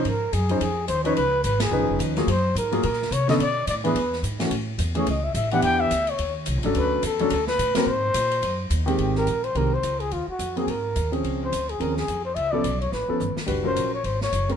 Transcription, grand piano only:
X:1
M:4/4
L:1/8
Q:"Swing" 1/4=214
K:Abmix
V:1 name="Grand piano"
z3 [F,DEc] z3 [F,DE_c] | z4 [F,DE_c]3 [G,B,FA] | z3 [G,B,FA] z3 [=D,_C_D=A] | z3 [_F,_C=DA] z3 [=E,=A,_DG] |
z3 [=E,=A,^C^G] z3 [E,_C=D=G]- | [=E,_C=D=G]2 z4 z [_G,_D=D=A]- | [G,D=D=A]2 z [^F,^CDA] z3 [F,B,=CB] | z6 z [E,A,C=G]- |
[K:Ab] [E,A,CG]2 z2 [E,A,CG] z3 | z3 [_G,B,CA] z3 [F,CDA]- | [F,CDA]2 z2 [F,CDA] z3 | z [F,_CD=A] z3 [F,CDA] z2 |
[G,=D_G_c] [_G,_DFB]2 z4 [A,=CDB] |]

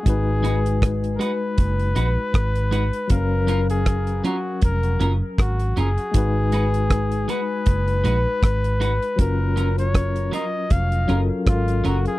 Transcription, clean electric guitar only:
X:1
M:4/4
L:1/8
Q:"Swing 16ths" 1/4=79
K:F#
V:1 name="Clean electric guitar"
z [G,DFB] z [G,DFB] z [G,DFB] z [G,DFB] | z [F,CEA] z [F,CEA] z [F,CEA] z [F,CEA] | z [G,DFB] z [G,DFB] z [G,DFB] z [G,DFB] | z [F,CEA] z [F,CEA] z [F,CEA] z [F,CEA] |]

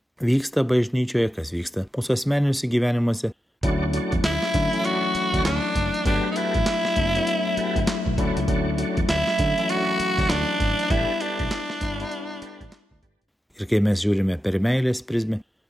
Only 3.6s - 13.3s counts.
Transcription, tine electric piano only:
X:1
M:4/4
L:1/16
Q:"Swing 16ths" 1/4=99
K:D
V:1 name="Tine electric piano"
[F,A,CE]4- [F,A,CE] z [F,A,CE] [E,F,A,CE]6- [E,F,A,CE] z2 | [F,A,B,D]4- [F,A,B,D] z [F,A,B,D] [F,A,B,E]6- [F,A,B,E] [F,A,CE]2- | [F,A,CE]4- [F,A,CE] z [F,A,CE] [E,F,A,CE]6- [E,F,A,CE] z2 | [G,B,DE]4- [G,B,DE] z [G,B,DE] [G,B,DE]6- [G,B,DE] z2 |]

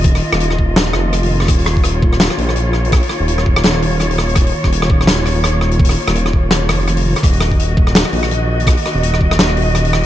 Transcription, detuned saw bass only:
X:1
M:4/4
L:1/16
Q:"Swing 16ths" 1/4=167
K:Ebm
V:1 name="Detuned saw bass" clef=bass
E,,,2 z E,,,6- E,,, F,,,6 | E,,,8- E,,, z B,,,6- | B,,, z2 E,,,12- E,,,- | E,,,2 z E,,,12- E,,,- |
E,,,2 z E,,,6- E,,, F,,,4- F,,, z | E,,,8- E,,, z B,,,6- | B,,, z2 E,,,12- E,,, |]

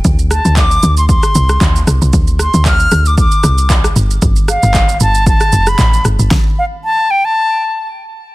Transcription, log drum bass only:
X:1
M:4/4
L:1/16
Q:"Swing 16ths" 1/4=115
K:Gmix
V:1 name="Log drum bass" clef=bass
D,,3 D,,3 D,,3 z C,,2 D,,2 C,, C,, | D,,3 D,,3 D,,3 z C,,4 G,,,2 | G,,,3 G,,,3 G,,,3 z F,,,2 A,,,2 G,,, G,,, | z16 |]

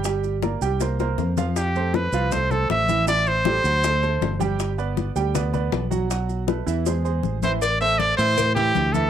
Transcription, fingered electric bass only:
X:1
M:4/4
L:1/8
Q:1/4=158
K:Am
V:1 name="Fingered electric bass" clef=bass
G,,,3 C,,3 F,,2- | F,,3 C,,3 A,,,2- | A,,,3 D,,3 G,,,2- | G,,,3 D,,3 B,,,2- |
B,,,3 E,,3 A,,,2- | A,,,3 A,,3 D,,2 |]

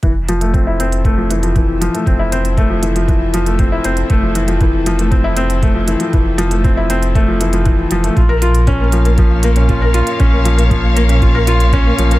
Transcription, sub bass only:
X:1
M:4/4
L:1/8
Q:1/4=118
K:F
V:1 name="Sub bass" clef=bass
F,,,6- F,,, z | F,,,6- F,,, F,,, | F,,,6- F,,, z | F,,,6- F,,, F,,, |
B,,,6- B,,, z | B,,,6- B,,, B,,, |]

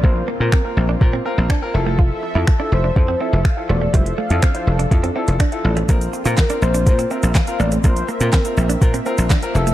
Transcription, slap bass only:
X:1
M:4/4
L:1/16
Q:1/4=123
K:Bblyd
V:1 name="Slap bass" clef=bass
B,,,2 z B,, z2 B,,,2 B,,2 z B,,, z2 F,,,2- | F,,,2 z F,, z2 F,,,2 F,,2 z F,,, z2 E,,,2 | F,,,2 z F,, z2 F,,,2 F,,2 z F,,, z2 A,,,2 | B,,,2 z B,, z2 B,,,2 B,,2 z B,,, z2 A,,,2 |
B,,,2 z B,, z2 B,,,2 B,,2 z B,,, z2 F,,,2 |]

